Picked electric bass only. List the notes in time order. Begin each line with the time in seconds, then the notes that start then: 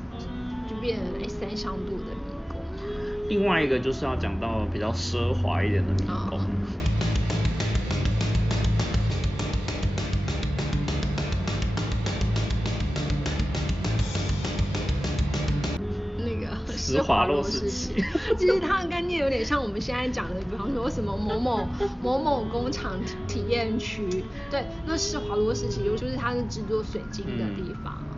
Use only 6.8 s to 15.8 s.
6.86 A1
7.01 A1
7.15 A1
7.32 A1
7.45 E2
7.61 A1
7.75 E1
7.90 F#1
8.06 A1
8.20 A1
8.35 A1
8.49 A1
8.65 A1
8.80 E1
8.94 A1
9.09 F#1
9.24 G1
9.38 G1
9.54 G1
9.68 E1
9.83 G1
10.13 G1
10.27 D2
10.43 D2
10.57 D2
10.73 D3
10.87 D2
11.03 D2
11.17 D2
11.32 F#2
11.47 G#1
11.62 A1
11.76 A1
11.92 A1
12.07 G1
12.21 A1
12.50 A1
12.80 D2
12.96 D2
13.10 D3
13.26 D2
13.40 D2
13.55 D2
13.69 F#2
13.84 A1
13.99 G1
14.15 G1
14.29 G1
14.44 E1
14.59 G1
14.89 C#2
15.04 D2
15.19 D2
15.33 D2
15.48 D3
15.63 D2